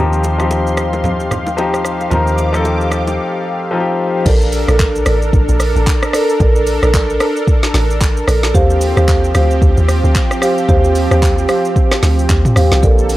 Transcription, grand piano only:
0.00 0.30 F3 medium
0.00 0.30 C4 medium
0.00 0.31 D#4 medium
0.00 0.31 G4 medium
0.38 1.24 F3 medium
0.38 1.24 C4 medium
0.38 1.25 D#4 medium
0.38 1.25 G4 medium
1.57 2.02 F3 medium
1.57 2.03 C4 medium
1.57 2.03 D#4 medium
1.57 2.03 G4 medium
2.10 2.44 F3 medium
2.10 2.45 C4 medium
2.10 2.45 D#4 medium
2.10 2.45 A#4 medium
2.53 3.38 F3 medium
2.53 3.39 C4 medium
2.53 3.39 D#4 medium
2.53 3.40 A4 medium
3.71 4.16 F3 medium
3.71 4.17 C4 medium
3.71 4.17 D#4 medium
3.71 3.81 F4 medium
3.80 4.21 G4 medium

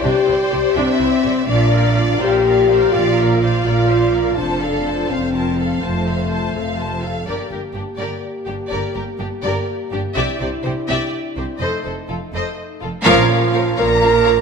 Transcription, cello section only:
0.05 0.13 C3 medium
0.28 0.36 C3 soft
0.53 0.61 C3 soft
0.77 0.85 C3 medium
1.01 1.09 C3 soft
1.25 1.33 C3 medium
1.49 2.12 A#2 medium
2.22 2.85 A#2 medium
2.94 3.57 A#2 medium
3.66 4.29 A#2 medium
4.39 5.02 F2 medium
5.11 5.74 F2 soft
5.82 6.46 F2 soft
6.55 7.18 F2 soft
7.27 7.35 G2 soft
7.51 7.59 G2 soft
7.74 7.82 G2 soft
7.98 8.06 G2 soft
8.47 8.55 G2 soft
8.71 8.79 G2 soft
8.95 9.03 G2 soft
9.19 9.27 G2 soft
9.43 9.51 G2 soft
9.91 9.99 G2 soft
10.16 10.24 C3 medium
10.41 10.49 C3 soft
10.64 10.72 C3 soft
10.88 10.96 C3 medium
11.37 11.45 C3 soft
11.60 11.68 F2 soft
11.85 11.93 F2 soft
12.08 12.16 F2 soft
12.33 12.41 F2 soft
12.82 12.90 F2 soft
13.06 13.67 A#2 loud
13.78 14.42 A#2 medium

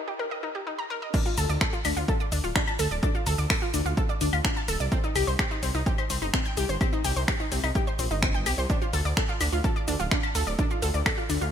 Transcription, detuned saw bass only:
1.38 1.45 D2 medium
1.49 1.57 D2 medium
1.85 1.93 D2 medium
1.97 2.04 D2 medium
2.32 2.40 D2 loud
2.44 2.52 D1 medium
2.79 2.87 D2 medium
2.91 2.99 D1 medium
3.26 3.34 D2 loud
3.38 3.46 D2 medium
3.74 3.82 D2 loud
3.86 3.93 D2 medium
4.21 4.29 D2 loud
4.33 4.41 D2 medium
4.68 4.76 D1 loud
4.80 4.88 C2 medium
5.16 5.23 C2 loud
5.27 5.35 C2 medium
5.63 5.71 C2 medium
5.75 5.82 C2 medium
6.10 6.18 C2 medium
6.22 6.30 G1 medium
6.57 6.65 C2 loud
6.69 6.77 G1 medium
7.04 7.12 C2 loud
7.16 7.24 C2 medium
7.52 7.60 C2 medium
7.64 7.71 C2 medium
7.99 8.07 A#1 loud
8.11 8.48 G1 medium
8.46 8.54 C2 medium
8.58 8.66 C2 medium
8.93 9.01 D2 medium
9.05 9.13 D2 medium
9.40 9.49 D2 medium
9.52 9.60 D2 medium
9.88 9.96 D2 loud
10.00 10.08 D1 medium
10.35 10.43 D2 loud
10.47 10.55 D1 medium
10.82 10.90 D2 medium
10.94 11.02 D2 medium
11.30 11.38 D2 medium
11.41 11.49 D2 medium

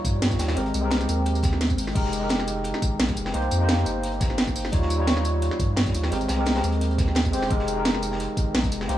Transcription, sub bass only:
0.05 0.20 G2 medium
0.22 0.38 G2 loud
0.39 0.55 D#2 loud
0.57 0.72 G#1 loud
0.74 1.07 C2 loud
1.09 1.78 D#2 loud
1.78 1.94 G#1 loud
1.95 2.72 F1 loud
2.82 2.98 G#1 medium
3.00 3.15 A#1 loud
3.17 3.33 F1 medium
3.34 3.50 C2 medium
3.52 3.85 F2 loud
3.86 4.55 G1 loud
4.56 4.71 G1 medium
4.73 5.50 D#2 loud
5.59 5.75 G2 loud
5.77 5.93 G2 loud
5.94 6.10 D#2 medium
6.12 6.27 G#1 loud
6.29 6.62 C2 loud
6.64 7.34 D#2 loud
7.33 7.49 D#1 loud
7.51 8.27 F1 medium
8.37 8.53 G#1 medium
8.54 8.70 A#1 loud
8.72 8.87 F1 medium
8.89 8.97 C2 loud

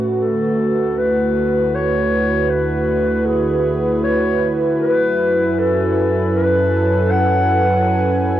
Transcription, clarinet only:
0.21 0.99 A4 medium
0.98 1.77 B4 medium
1.75 2.51 C#5 medium
2.50 3.27 B4 medium
3.26 4.06 G#4 medium
4.04 4.54 C#5 medium
4.79 5.60 B4 medium
5.59 6.35 A4 medium
6.36 7.13 B4 medium
7.11 8.40 F#5 medium

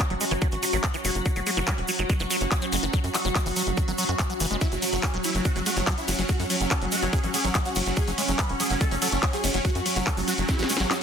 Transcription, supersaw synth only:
4.61 4.67 E4 loud
4.72 4.78 F#3 medium
4.82 4.88 F#3 medium
4.93 4.99 F#3 medium
5.03 5.09 G#4 medium
5.14 5.20 F#3 medium
5.24 5.30 E4 medium
5.35 5.41 F#3 medium
5.45 5.51 F#4 medium
5.56 5.62 F#3 medium
5.66 5.72 F#4 loud
5.77 5.83 F#3 medium
5.87 5.93 F#3 medium
5.98 6.04 E4 medium
6.08 6.14 F#3 medium
6.19 6.25 F#3 medium
6.29 6.35 F#4 loud
6.40 6.46 F#3 medium
6.50 6.56 F#3 medium
6.61 6.67 F#3 medium
6.71 6.77 A4 medium
6.82 6.88 F#3 medium
6.92 6.98 F#4 medium
7.03 7.09 F#3 medium
7.13 7.19 G#4 medium
7.23 7.30 F#3 medium
7.34 7.40 G#4 medium
7.44 7.51 F#3 medium
7.55 7.61 F#3 medium
7.65 7.72 F#4 medium
7.76 7.82 F#3 medium
7.86 7.93 F#3 medium
7.97 8.03 G#4 loud
8.07 8.14 C#4 medium
8.18 8.24 C#4 medium
8.28 8.35 C#4 medium
8.39 8.45 B4 medium
8.49 8.56 C#4 medium
8.60 8.66 G#4 medium
8.70 8.76 C#4 medium
8.81 8.87 A4 medium
8.91 8.97 C#4 medium
9.02 9.08 A4 loud
9.12 9.18 C#4 medium
9.23 9.29 C#4 medium
9.33 9.39 G#4 medium
9.44 9.50 C#4 medium
9.54 9.60 C#4 medium
9.65 9.71 F#4 loud
9.75 9.81 F#3 medium
9.86 9.92 F#3 medium
9.96 10.02 F#3 medium
10.07 10.13 A4 medium
10.17 10.23 F#3 medium
10.28 10.34 F#4 medium
10.38 10.44 F#3 medium
10.49 10.55 E4 medium
10.59 10.65 F#3 medium
10.70 10.76 C#4 loud
10.80 10.86 F#3 medium
10.91 10.97 F#3 medium

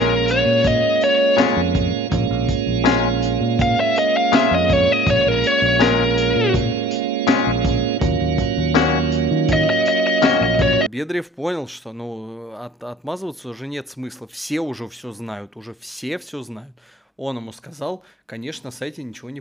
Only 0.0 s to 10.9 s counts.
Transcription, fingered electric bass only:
0.00 0.42 A#1 medium
0.46 0.80 A#2 medium
1.38 muted fingered electric bass stroke soft
1.56 1.91 F2 medium
2.12 2.29 A#1 loud
2.30 2.47 A#1 medium
2.67 3.37 A#1 medium
3.41 3.75 A#2 medium
4.33 muted fingered electric bass stroke soft
4.51 4.85 F2 medium
5.07 5.24 A#1 medium
5.25 5.42 A#1 medium
5.62 6.32 A#1 medium
6.36 6.70 A#2 medium
7.28 muted fingered electric bass stroke soft
7.47 7.81 A#1 medium
8.01 8.19 D#2 medium
8.21 8.37 D#2 medium
8.57 9.27 D#2 medium
9.31 9.65 D#3 medium
10.23 muted fingered electric bass stroke soft
10.41 10.75 A#1 medium

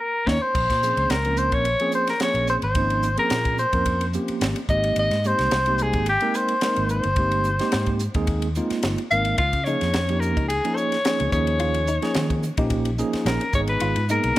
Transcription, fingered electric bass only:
0.27 0.38 D#2 medium
0.55 0.66 A#1 loud
0.70 0.91 A#2 medium
0.97 1.07 C#2 medium
1.10 1.52 C#2 medium
1.52 1.74 A#1 medium
2.34 2.56 A#1 medium
2.63 3.16 G#1 medium
3.31 3.64 A#2 medium
3.73 4.16 F2 medium
4.29 muted fingered electric bass stroke soft
4.41 4.53 G#1 medium
4.69 4.91 G#1 medium
4.96 5.08 G#1 medium
5.11 5.33 G#2 medium
5.39 5.49 C2 medium
5.52 5.95 C2 medium
5.94 6.16 G#1 medium
6.77 6.99 G#1 medium
7.05 7.58 G1 medium
7.74 8.07 G#2 medium
8.15 8.59 D#2 medium
8.71 muted fingered electric bass stroke soft
8.84 8.95 G1 medium
9.12 9.33 G#1 medium
9.39 9.50 C#2 loud
9.53 9.75 C#3 medium
9.82 9.92 F2 medium
9.95 10.37 F2 medium
10.37 10.59 C#2 medium
11.21 11.30 C#2 medium
11.32 11.97 D#2 medium
12.16 12.49 D#3 medium
12.58 13.01 A#1 medium
13.14 muted fingered electric bass stroke soft
13.25 13.37 A#1 medium
13.54 13.75 G#1 medium
13.82 13.93 G#1 medium
13.97 14.18 G#2 medium
14.24 14.34 B1 medium

